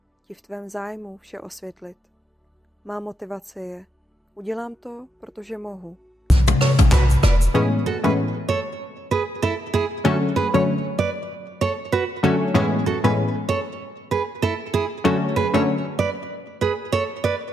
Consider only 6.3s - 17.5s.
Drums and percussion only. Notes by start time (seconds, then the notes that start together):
6.30 low conga
6.48 mid tom, low bongo, shaker
6.61 cross-stick, open hi-hat
6.78 mid tom, low bongo, shaker
6.92 kick, cross-stick, clap, hi-hat pedal, high bongo, shaker
7.10 shaker
7.23 cross-stick, high bongo, shaker
7.41 shaker